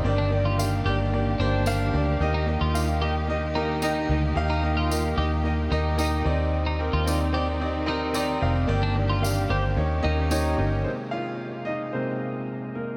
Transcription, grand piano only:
<<
  \new Staff \with { instrumentName = "Grand piano" } { \time 4/4 \key ees \major \tempo 4 = 111 << { r1 | r1 | r2. g''8 ees''8 | r1 |
r2 r8 ees''4 <des' des''>8 | \key aes \major <c' c''>8 <f' f''>4 <ees' ees''>8 <c' c''>4 r8 <bes bes'>8 | } \\ { <bes d' g' d''>8 <bes d' g' d''>8 <bes d' g' f''>8 <bes d' g' d''>8 <bes d' g' d''>8 <bes d' g' c''>8 <bes d' g' f''>8 <bes d' g' d''>8 | <bes ees' g' ees''>8 <bes ees' g' ees''>8 <bes ees' g' f''>8 <bes ees' g' ees''>8 <bes ees' g' ees''>8 <bes ees' g' bes'>8 <bes ees' g' ees''>8 <bes ees' g' ees''>8 | <bes ees' g' f''>8 <bes ees' g' ees''>8 <bes ees' g' bes'>8 <bes ees' g' ees''>8 <bes ees' g' ees''>8 <bes ees' g' ees''>8 <bes ees' g' ees''>8 <c' ees' g' d''>8~ | <c' ees' g' d''>8 <c' ees' g' bes'>8 <c' ees' g' d''>8 <c' ees' g' d''>8 <c' ees' g' d''>8 <c' ees' g' bes'>8 <c' ees' g' d''>8 <c' ees' g' f''>8 |
<bes d' g' d''>8 <bes d' g' d''>8 <bes d' g' f''>8 <bes d' g' c''>8 <bes ees' g' des''>8 <bes ees' g'>8 <bes ees' g' des''>8 <bes ees' g'>8 | r1 | } >> }
  \new Staff \with { instrumentName = "Grand piano" } { \clef bass \time 4/4 \key ees \major g,4. r2 r8 | ees4. r2 r8 | ees4. r2 ees8~ | ees4 r2. |
g,4. r8 ees4. r8 | \key aes \major <c aes bes>8 r4. <c aes bes>8 r4. | }
>>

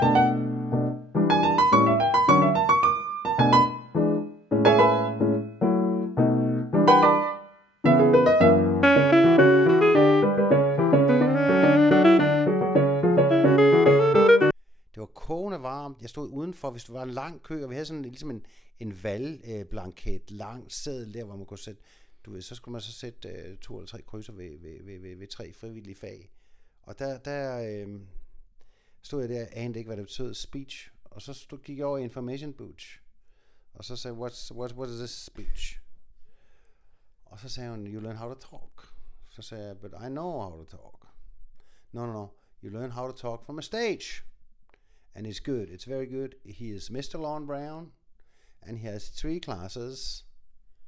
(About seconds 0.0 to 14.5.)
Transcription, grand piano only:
<<
  \new Staff \with { instrumentName = "Grand piano" } { \time 4/4 \key b \minor \tempo 4 = 215 a''8 fis''8 r2. | r8 gis''8 a''8 b''8 cis'''8 e''8 g''8 b''8 | cis'''8 e''8 a''8 cis'''8 d'''4. a''8 | gis''8 b''8 r2. |
r8 <gis' cis'' e'' gis''>8 <b' e'' gis'' b''>4 r2 | r1 | r8 <b' fis'' g'' b''>8 <d'' a'' b'' d'''>4 r2 | e''8 gis'8 b'8 dis''8 e''8 r4. |
\key fis \minor <cis cis' cis''>4 <e e' fis'>8 <cis cis' cis''>4 <e e' fis'>4 <d d' d''>8~ | <d d' d''>8 <g g' b'>8 <g g' b'>8 <cis cis' cis''>4 <e e' g'>8 <cis cis' cis''>4 | <d d' d''>4 <fis fis' a'>8 <d d' d''>4 <fis fis' a'>4 <d d' d''>8~ | <d d' d''>8 <fis fis' gis'>8 <fis fis' gis'>8 <cis cis' cis''>4 <eis eis' gis'>8 <cis cis' cis''>4 |
<cis cis' cis''>4 <e e' fis'>8 <cis cis' cis''>4 <g g' bes'>4 <d d' d''>8 | }
  \new Staff \with { instrumentName = "Grand piano" } { \clef bass \time 4/4 \key b \minor <b, a d'>2~ <b, a d'>8 <b, a d'>8 r4 | <e g d'>4. r8 <a, g cis'>8 r4. | <d fis cis'>8 r2. r8 | <b, a d'>8 r4. <e gis d'>8 r4. |
<a, gis cis'>2~ <a, gis cis'>8 <a, gis cis'>8 r4 | <fis a e'>4. r8 <b, a dis'>4. r8 | <e g d'>4. r2 r8 | <cis e b>4. r8 <fis, e ais>4. r8 |
\key fis \minor r1 | r1 | r1 | r1 |
r1 | }
>>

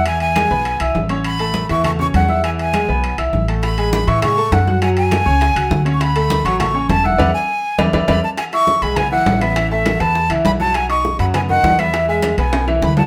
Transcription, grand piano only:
\new Staff \with { instrumentName = "Grand piano" } { \time 4/4 \key e \mixolydian \tempo 4 = 202 <e e' e''>4 <gis gis' gis''>8 <b b' b''>4 <e' e'' e'''>4 <cis' cis'' cis'''>8~ | <cis' cis'' cis'''>8 <a a' a''>4 <e e' e''>8 <a a' a''>8 <cis' cis'' cis'''>4 <e' e'' e'''>8 | <e e' e''>4 <gis gis' gis''>8 <b b' b''>4 <e' e'' e'''>4 <a a' a''>8~ | <a a' a''>8 <gis gis' gis''>4 <e e' e''>8 <gis gis' gis''>8 <a a' a''>4 <fis' fis'' fis'''>8 |
<fis fis' fis''>4 <a a' a''>8 <cis' cis'' cis'''>4 <fis' fis'' fis'''>4 <cis' cis'' cis'''>8~ | <cis' cis'' cis'''>8 <a a' a''>4 <fis fis' fis''>8 <a a' a''>8 <cis' cis'' cis'''>4 <e' e'' e'''>8 | <b' d'' e''>8 r4. <b' d'' e''>8 <b' d'' e''>8 <b' d'' e''>8 r8 | r8 <e' e'' e'''>4 <gis gis' gis''>8 <b b' b''>8 <e e' e''>4 <b b' b''>8 |
<e e' e''>8 <a a' a''>4 <b b' b''>4 <e e' e''>4 <fis fis' fis''>8~ | <fis fis' fis''>8 <dis' dis'' dis'''>4 <fis fis' fis''>8 <b b' b''>8 <dis dis' dis''>4 <b b' b''>8 | <e e' e''>8 <gis gis' gis''>4 <b b' b''>4 <e e' e''>4 <fis fis' fis''>8 | }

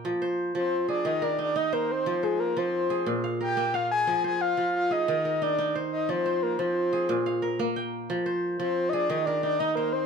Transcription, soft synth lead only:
\new Staff \with { instrumentName = "Soft synth lead" } { \time 12/8 \key f \dorian \tempo 4. = 119 r4. c''4 d''8 ees''8 d''8 d''8 ees''8 bes'8 c''8~ | c''8 aes'8 bes'8 c''2 r8 g''4 f''8 aes''8~ | aes''8 aes''8 f''4 f''8 ees''4. d''4 r8 ees''8 | c''4 bes'8 c''2. r4. |
r4. c''8.~ c''32 ees''32 d''8 ees''8 d''8 d''8 ees''8 bes'8 c''8 | }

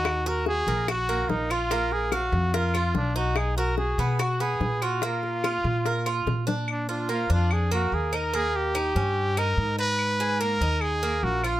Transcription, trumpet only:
\new Staff \with { instrumentName = "Trumpet" } { \time 4/4 \key bes \phrygian \tempo 4 = 145 ges'8 bes'8 aes'4 ges'4 ees'8 f'8~ | f'8 aes'8 ges'4 f'4 d'8 ges'8 | aes'8 bes'8 aes'4 fis'8 aes'4 fis'8 | f'2. r4 |
d'8 d'8 f'8 f'8 aes'8 ges'8 aes'8 bes'8 | aes'8 g'2 bes'4 ces''8~ | ces''4 bes'4 aes'4 ges'8 f'8 | }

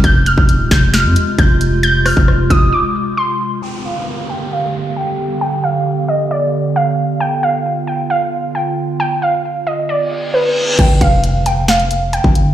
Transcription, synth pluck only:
\new Staff \with { instrumentName = "Synth pluck" } { \time 4/4 \key g \phrygian \tempo 4 = 134 g'''8 f'''4 g'''8 f'''4 g'''4 | g'''8 f'''4 ees'''8 d'''4 c'''8 r8 | g''8 f''4 g''8 f''4 g''4 | g''8 f''4 ees''8 d''4 f''4 |
g''8 f''4 g''8 f''4 g''4 | g''8 f''4 ees''8 d''4 b'8 r8 | g''8 f''4 g''8 f''4 g''4 | }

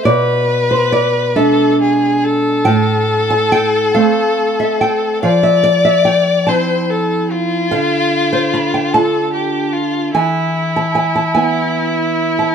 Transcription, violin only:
\new Staff \with { instrumentName = "Violin" } { \time 6/8 \key e \phrygian \tempo 4. = 48 b'4. a'8 gis'8 a'8~ | a'2. | d''4. c''8 a'8 f'8~ | f'4. a'8 g'8 f'8 |
e'2. | }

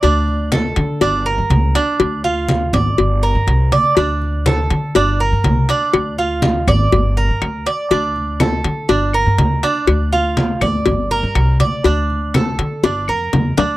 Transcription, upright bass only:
\new Staff \with { instrumentName = "Upright bass" } { \clef bass \time 4/4 \key d \minor \tempo 4 = 122 d,4. d8 g,,8. g,16 cis,8 r8 | d,4. gis,,8 g,,8. g,16 c,8 r8 | d,4. d8 g,,8. g,16 c,8 r8 | d,4. gis,,8 g,,8. g,16 d,8 r8 |
d,4. d8 g,,8. g,16 d,8 r8 | d,4. d,8 g,,8. g,16 c,8 r8 | d,4. d8 g,,8 f,8 e,8 d,8 | }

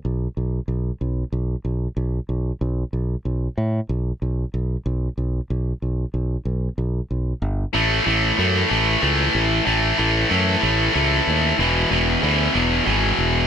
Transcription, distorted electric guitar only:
\new Staff \with { instrumentName = "Distorted electric guitar" } { \clef bass \time 6/8 \key e \mixolydian \tempo 4. = 62 r2. | r2. | r2. | r2. |
<a, e a>8 <a, e a>8 <a, e a>8 <a, e a>8 <a, e a>4 | <a, e a>8 <a, e a>8 <a, e a>8 <a, e a>8 <a, e a>4 | <e, b, e>8 <e, b, e>8 <e, b, e>8 <e, b, e>8 <e, b, e>4 | }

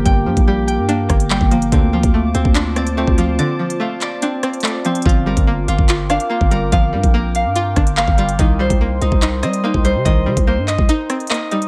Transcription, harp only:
\new Staff \with { instrumentName = "Harp" } { \time 4/4 \key g \minor \tempo 4 = 144 <bes g' g''>4 g'8 g''8 bes4 g''8 bes8 | c'8 f'4 c'4 d''8 c'8 f'8 | d''4 f'8 d''8 c'4 d''8 c'8 | f'8 bes'4 f'4 f''8 f'8 bes'8 |
f''4 bes'8 f''8 f'4 f''8 f'8 | ees'8 c''4 ees'4 ees''8 ees'8 c''8 | ees''4 c''8 ees''8 ees'4 ees''8 ees'8 | }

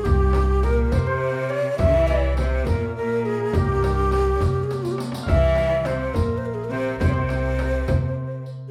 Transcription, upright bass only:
\new Staff \with { instrumentName = "Upright bass" } { \clef bass \time 6/8 \tempo 4. = 69 c,4. c4. | c,4. bes,,4. | c,4. c4. | c,4. bes,,4. |
c,4. c4. | }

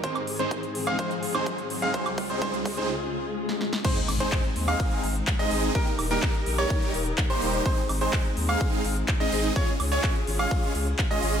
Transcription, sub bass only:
\new Staff \with { instrumentName = "Sub bass" } { \clef bass \time 4/4 \key aes \major \tempo 4 = 126 r1 | r1 | r8 aes,,8 r8 ees,8 r8 aes,,8 r8 aes,,8 | r8 ees,,8 r8 bes,,8 r8 ees,,8 r8 ees,,8 |
r8 aes,,8 r8 ees,8 r8 aes,,8 r8 aes,,8 | r8 des,8 r8 aes,,8 r8 des,8 r8 aes,,8 | }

